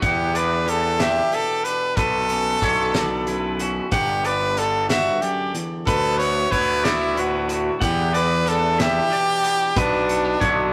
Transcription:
0.00 1.19 E2 medium
0.00 1.94 E2 medium
0.00 0.66 D3 medium
0.00 0.39 E4 medium
0.00 0.34 F#5 medium
0.00 kick medium
0.00 closed hi-hat medium
0.06 0.38 G4 medium
0.35 1.00 D4 medium
0.35 0.71 B4 medium
0.35 0.99 D5 medium
0.35 closed hi-hat medium
0.66 1.93 E3 medium
0.66 1.31 G4 medium
0.66 1.03 A4 medium
0.66 closed hi-hat medium
1.00 1.65 D4 medium
1.00 1.36 G4 medium
1.00 1.33 E5 medium
1.00 snare medium
1.00 closed hi-hat medium
1.32 1.93 B2 medium
1.32 1.93 G4 medium
1.32 1.65 A4 medium
1.32 1.97 D5 medium
1.32 closed hi-hat medium
1.64 2.30 D4 medium
1.64 1.98 B4 medium
1.64 closed hi-hat medium
1.96 2.56 B1 medium
1.96 2.62 B2 medium
1.96 3.59 A4 medium
1.96 2.62 B4 medium
1.96 kick loud
1.96 closed hi-hat medium
2.29 2.95 C#4 medium
2.29 closed hi-hat medium
2.62 3.79 B1 medium
2.62 4.55 D3 medium
2.62 3.26 E4 medium
2.62 2.95 C#5 medium
2.62 kick medium
2.62 closed hi-hat medium
2.94 3.28 D5 medium
2.94 snare medium
2.94 closed hi-hat medium
3.27 3.88 F#2 medium
3.27 3.88 E4 medium
3.27 3.60 B4 medium
3.27 closed hi-hat medium
3.59 3.88 C#4 medium
3.59 3.93 F#4 medium
3.59 closed hi-hat medium
3.91 5.09 G1 medium
3.91 4.89 G2 medium
3.91 4.27 G4 medium
3.91 4.25 F#5 medium
3.91 kick loud
3.91 closed hi-hat medium
4.23 6.19 B3 medium
4.23 4.60 B4 loud
4.23 4.90 D5 medium
4.23 closed hi-hat medium
4.56 6.51 D3 medium
4.56 4.88 A4 medium
4.56 closed hi-hat medium
4.89 5.22 G2 medium
4.89 5.23 F#4 medium
4.89 5.22 E5 medium
4.89 snare loud
4.89 closed hi-hat medium
5.21 5.54 F#2 medium
5.21 5.54 G4 medium
5.21 5.87 D5 medium
5.21 closed hi-hat medium
5.54 5.86 E2 medium
5.54 closed hi-hat medium
5.86 7.80 D2 medium
5.86 6.45 D2 medium
5.86 6.20 A4 medium
5.86 6.51 B4 medium
5.86 kick medium
5.86 closed hi-hat medium
6.18 6.84 B3 medium
6.18 6.53 C#5 loud
6.18 closed hi-hat medium
6.51 7.69 D2 medium
6.51 8.45 D3 medium
6.51 7.17 E4 medium
6.51 6.87 B4 medium
6.51 6.83 C#5 medium
6.51 kick medium
6.51 closed hi-hat medium
6.84 7.01 A3 medium
6.84 7.21 E4 medium
6.84 7.16 D5 medium
6.84 snare loud
6.84 closed hi-hat medium
7.01 7.49 B3 soft
7.16 7.82 A2 medium
7.16 8.45 E4 medium
7.16 7.50 F#4 medium
7.16 7.49 B4 medium
7.16 closed hi-hat medium
7.49 8.12 B3 medium
7.49 7.81 F#4 medium
7.49 closed hi-hat medium
7.81 9.72 E2 medium
7.81 8.98 E2 medium
7.81 8.17 G4 medium
7.81 8.13 F#5 medium
7.81 kick loud
7.81 closed hi-hat medium
8.13 8.78 B3 medium
8.13 8.50 B4 loud
8.13 8.78 D5 medium
8.13 closed hi-hat medium
8.45 9.72 E3 medium
8.45 9.10 D4 medium
8.45 8.82 A4 medium
8.45 closed hi-hat medium
8.78 9.42 B3 medium
8.78 9.80 G4 loud
8.78 9.11 E5 medium
8.78 snare loud
8.78 closed hi-hat medium
9.09 9.71 B2 medium
9.09 10.40 D4 medium
9.09 9.76 D5 medium
9.09 closed hi-hat medium
9.43 9.72 B3 medium
9.43 closed hi-hat medium
9.76 10.35 B1 medium
9.76 10.41 B2 medium
9.76 10.73 D4 medium
9.76 10.40 B4 loud
9.76 kick loud
9.76 closed hi-hat medium
10.08 10.25 A3 medium
10.08 closed hi-hat medium
10.25 10.73 B3 medium
10.40 10.73 B1 medium
10.40 10.73 D3 medium
10.40 10.73 E4 medium
10.40 10.73 C#5 medium
10.40 kick medium
10.40 closed hi-hat medium

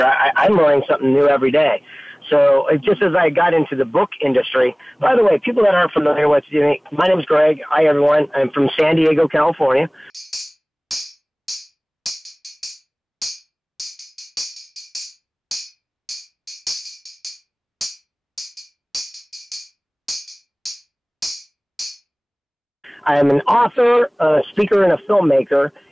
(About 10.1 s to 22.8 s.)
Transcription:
10.15 tambourine soft
10.33 tambourine medium
10.91 tambourine medium
11.48 tambourine medium
12.06 tambourine medium
12.25 tambourine soft
12.45 tambourine soft
12.63 tambourine medium
13.22 tambourine medium
13.80 tambourine medium
13.99 tambourine soft
14.18 tambourine soft
14.37 tambourine medium
14.56 tambourine soft
14.76 tambourine soft
14.95 tambourine medium
15.51 tambourine medium
16.09 tambourine medium
16.47 tambourine soft
16.67 tambourine medium
16.85 tambourine soft
17.05 tambourine soft
17.25 tambourine medium
17.81 tambourine medium
18.38 tambourine medium
18.57 tambourine soft
18.95 tambourine medium
19.14 tambourine soft
19.33 tambourine soft
19.52 tambourine medium
20.08 tambourine medium
20.28 tambourine soft
20.65 tambourine medium
21.22 tambourine medium
21.79 tambourine medium

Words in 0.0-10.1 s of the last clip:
I, I'm learning something new every day. So it, just as I got into the book industry, by the way, people that aren't familiar with me, my name is Greg. Hi everyone. I'm from San Diego, California.